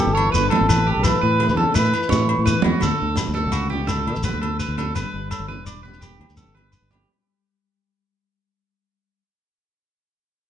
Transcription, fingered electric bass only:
0, 0, Header, 1, 2, 480
1, 0, Start_track
1, 0, Tempo, 354610
1, 949, Time_signature, 12, 3, 24, 8
1, 14201, End_track
2, 0, Start_track
2, 0, Title_t, "Fingered electric bass"
2, 0, Program_c, 0, 33
2, 93, Note_on_c, 0, 31, 86
2, 405, Note_off_c, 0, 31, 0
2, 453, Note_on_c, 0, 31, 77
2, 663, Note_off_c, 0, 31, 0
2, 826, Note_on_c, 0, 32, 80
2, 929, Note_off_c, 0, 32, 0
2, 942, Note_on_c, 0, 33, 110
2, 1250, Note_off_c, 0, 33, 0
2, 1304, Note_on_c, 0, 35, 77
2, 1510, Note_off_c, 0, 35, 0
2, 1665, Note_on_c, 0, 45, 86
2, 2013, Note_on_c, 0, 40, 87
2, 2033, Note_off_c, 0, 45, 0
2, 2223, Note_off_c, 0, 40, 0
2, 2382, Note_on_c, 0, 45, 91
2, 2588, Note_off_c, 0, 45, 0
2, 2868, Note_on_c, 0, 45, 82
2, 3173, Note_off_c, 0, 45, 0
2, 3231, Note_on_c, 0, 45, 72
2, 3433, Note_off_c, 0, 45, 0
2, 3594, Note_on_c, 0, 40, 76
2, 3693, Note_off_c, 0, 40, 0
2, 3838, Note_on_c, 0, 38, 88
2, 3935, Note_off_c, 0, 38, 0
2, 4087, Note_on_c, 0, 38, 71
2, 4282, Note_off_c, 0, 38, 0
2, 4444, Note_on_c, 0, 38, 76
2, 4688, Note_on_c, 0, 37, 77
2, 4709, Note_off_c, 0, 38, 0
2, 5509, Note_on_c, 0, 47, 79
2, 5530, Note_off_c, 0, 37, 0
2, 5610, Note_off_c, 0, 47, 0
2, 5641, Note_on_c, 0, 33, 81
2, 5839, Note_off_c, 0, 33, 0
2, 5871, Note_on_c, 0, 38, 77
2, 6276, Note_off_c, 0, 38, 0
2, 6342, Note_on_c, 0, 38, 83
2, 6649, Note_off_c, 0, 38, 0
2, 6710, Note_on_c, 0, 31, 100
2, 6810, Note_off_c, 0, 31, 0
2, 6957, Note_on_c, 0, 31, 69
2, 7156, Note_off_c, 0, 31, 0
2, 7305, Note_on_c, 0, 31, 75
2, 7549, Note_off_c, 0, 31, 0
2, 7549, Note_on_c, 0, 28, 72
2, 8383, Note_on_c, 0, 40, 79
2, 8403, Note_off_c, 0, 28, 0
2, 8487, Note_off_c, 0, 40, 0
2, 8520, Note_on_c, 0, 38, 75
2, 8718, Note_off_c, 0, 38, 0
2, 8759, Note_on_c, 0, 31, 80
2, 9161, Note_off_c, 0, 31, 0
2, 9234, Note_on_c, 0, 31, 81
2, 9537, Note_off_c, 0, 31, 0
2, 14201, End_track
0, 0, End_of_file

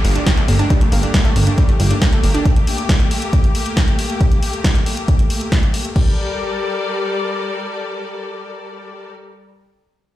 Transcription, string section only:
0, 0, Header, 1, 2, 480
1, 0, Start_track
1, 0, Key_signature, -2, "minor"
1, 0, Tempo, 437956
1, 769, Time_signature, 4, 2, 24, 8
1, 11124, End_track
2, 0, Start_track
2, 0, Title_t, "String section"
2, 0, Program_c, 0, 48
2, 0, Note_on_c, 0, 57, 79
2, 0, Note_on_c, 0, 58, 71
2, 0, Note_on_c, 0, 67, 90
2, 6486, Note_off_c, 0, 57, 0
2, 6486, Note_off_c, 0, 58, 0
2, 6486, Note_off_c, 0, 67, 0
2, 6530, Note_on_c, 0, 55, 77
2, 6530, Note_on_c, 0, 67, 70
2, 6530, Note_on_c, 0, 69, 70
2, 6530, Note_on_c, 0, 70, 71
2, 6530, Note_on_c, 0, 74, 86
2, 9980, Note_off_c, 0, 55, 0
2, 9980, Note_off_c, 0, 67, 0
2, 9980, Note_off_c, 0, 69, 0
2, 9980, Note_off_c, 0, 70, 0
2, 9980, Note_off_c, 0, 74, 0
2, 11124, End_track
0, 0, End_of_file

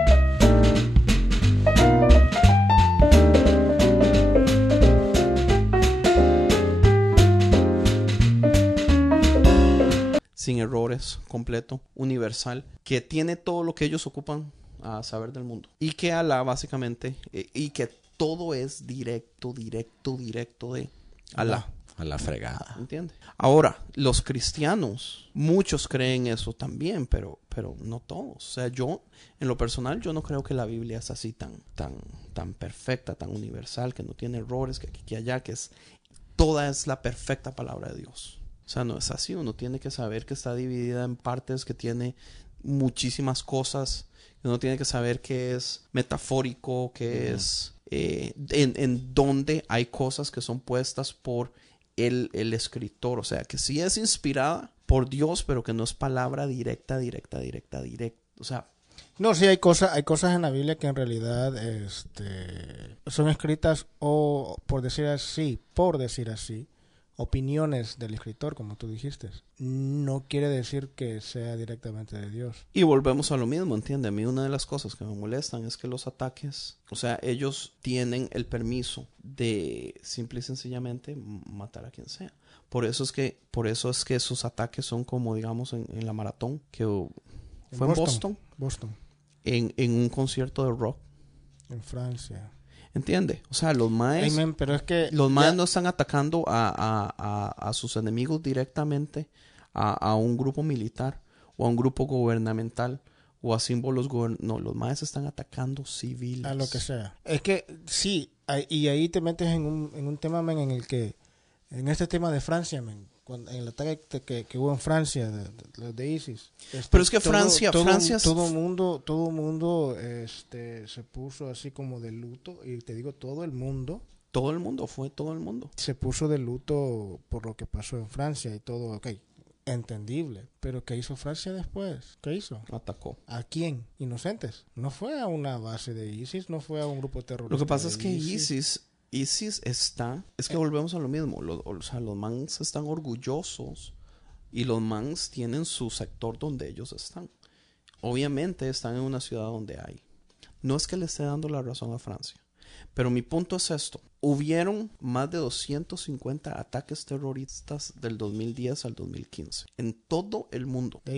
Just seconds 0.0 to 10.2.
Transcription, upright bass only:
0, 0, Header, 1, 3, 480
1, 0, Start_track
1, 0, Tempo, 338983
1, 1054, Time_signature, 4, 2, 24, 8
1, 14423, End_track
2, 0, Start_track
2, 0, Title_t, "Upright bass"
2, 0, Program_c, 0, 32
2, 94, Note_on_c, 0, 36, 88
2, 560, Note_off_c, 0, 36, 0
2, 572, Note_on_c, 0, 33, 92
2, 1038, Note_off_c, 0, 33, 0
2, 1052, Note_on_c, 0, 34, 85
2, 1510, Note_off_c, 0, 34, 0
2, 1519, Note_on_c, 0, 29, 98
2, 1990, Note_off_c, 0, 29, 0
2, 2005, Note_on_c, 0, 31, 94
2, 2473, Note_off_c, 0, 31, 0
2, 2483, Note_on_c, 0, 35, 98
2, 2951, Note_off_c, 0, 35, 0
2, 2963, Note_on_c, 0, 36, 93
2, 3252, Note_off_c, 0, 36, 0
2, 3447, Note_on_c, 0, 43, 92
2, 3913, Note_off_c, 0, 43, 0
2, 3925, Note_on_c, 0, 41, 88
2, 4391, Note_off_c, 0, 41, 0
2, 4407, Note_on_c, 0, 39, 91
2, 4872, Note_off_c, 0, 39, 0
2, 4888, Note_on_c, 0, 38, 75
2, 5352, Note_off_c, 0, 38, 0
2, 5368, Note_on_c, 0, 34, 86
2, 5832, Note_off_c, 0, 34, 0
2, 5847, Note_on_c, 0, 31, 80
2, 6311, Note_off_c, 0, 31, 0
2, 6322, Note_on_c, 0, 32, 82
2, 6788, Note_off_c, 0, 32, 0
2, 6801, Note_on_c, 0, 34, 80
2, 7093, Note_off_c, 0, 34, 0
2, 7276, Note_on_c, 0, 36, 87
2, 7746, Note_off_c, 0, 36, 0
2, 7758, Note_on_c, 0, 32, 81
2, 8227, Note_off_c, 0, 32, 0
2, 8238, Note_on_c, 0, 36, 83
2, 8531, Note_off_c, 0, 36, 0
2, 8710, Note_on_c, 0, 38, 78
2, 9183, Note_off_c, 0, 38, 0
2, 9196, Note_on_c, 0, 41, 83
2, 9666, Note_off_c, 0, 41, 0
2, 9671, Note_on_c, 0, 44, 84
2, 10144, Note_off_c, 0, 44, 0
2, 10151, Note_on_c, 0, 43, 90
2, 10624, Note_off_c, 0, 43, 0
2, 10642, Note_on_c, 0, 41, 83
2, 11110, Note_off_c, 0, 41, 0
2, 11115, Note_on_c, 0, 44, 91
2, 11587, Note_off_c, 0, 44, 0
2, 11601, Note_on_c, 0, 46, 84
2, 12070, Note_off_c, 0, 46, 0
2, 12083, Note_on_c, 0, 43, 82
2, 12376, Note_off_c, 0, 43, 0
2, 12570, Note_on_c, 0, 39, 77
2, 13036, Note_off_c, 0, 39, 0
2, 13059, Note_on_c, 0, 37, 86
2, 13522, Note_off_c, 0, 37, 0
2, 13540, Note_on_c, 0, 36, 82
2, 14003, Note_off_c, 0, 36, 0
2, 14015, Note_on_c, 0, 31, 82
2, 14423, Note_off_c, 0, 31, 0
2, 14423, End_track
3, 0, Start_track
3, 0, Title_t, "Muted upright bass strokes"
3, 7124, Note_on_c, 9, 29, 35
3, 7265, Note_off_c, 9, 29, 0
3, 8553, Note_on_c, 9, 29, 40
3, 8694, Note_off_c, 9, 29, 0
3, 12398, Note_on_c, 9, 29, 37
3, 12539, Note_off_c, 9, 29, 0
3, 14423, End_track
0, 0, End_of_file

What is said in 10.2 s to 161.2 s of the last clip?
sin errores, completo, universal, que tiene todo lo que ellos ocupan a saber del mundo. Y que Alá, básicamente, eh, y que todo es directo, directo, directo de Alá. A la fregada. ¿Entiende? Ahora, los cristianos, muchos creen eso también, pero, pero no todos. O sea, yo, en lo personal, yo no creo que la Biblia es así tan, tan, tan perfecta, tan universal, que no tiene errores, que aquí, que allá, que es, toda es la perfecta palabra de Dios. O sea, no es así. Uno tiene que saber que está dividida en partes, que tiene muchísimas cosas. Uno tiene que saber que es metafórico, que es eh, en, en donde hay cosas que son puestas por el, el escritor. O sea, que sí es inspirada por Dios, pero que no es palabra directa, directa, directa, directa. O sea, No, sí hay cosas, hay cosas en la Biblia que en realidad este, son escritas o por decir así, por decir así, opiniones del escritor, como tú dijiste. No quiere decir que sea directamente de Dios. Y volvemos a lo mismo, ¿entiende? A mí una de las cosas que me molestan es que los ataques, o sea, ellos tienen el permiso de simple y sencillamente matar a quien sea. Por eso es que, por eso es que sus ataques son como, digamos, en, en la maratón, que fue en Boston, Boston, en, en un concierto de rock, en Francia. ¿Entiende? O sea, los maes, Amen, pero es que los ya- maes no están atacando a, a, a, a sus enemigos directamente, a, a un grupo militar o a un grupo gubernamental o a símbolos gubern- no, los maes están atacando civiles. a lo que sea. Es que sí, y ahí te metes en un, en un tema men, en el que, en este tema de Francia, men, cuando, en el ataque que, que- hubo en Francia, de, de- de ISIS. este, Pero es que Francia- todo, Francia todo mundo, todo mundo, este, se puso así como de luto, y te digo, todo el mundo Todo el mundo, fue todo el mundo. se puso de luto por lo que pasó en Francia y todo, ok, entendible. Pero ¿qué hizo Francia después? ¿Qué hizo? Atacó. ¿A quién? Inocentes. No fue a una base de ISIS, no fue a un grupo terrorista. Lo que pasa es que ISIS, ISIS está, es que volvemos a lo mismo, lo- o sea, los mans están orgullosos y los mans tienen su sector donde ellos están. Obviamente están en una ciudad donde hay. No es que le esté dando la razón a Francia, pero mi punto es esto. Hubieron más de 250 ataques terroristas del 2010 al 2015 en todo el mundo De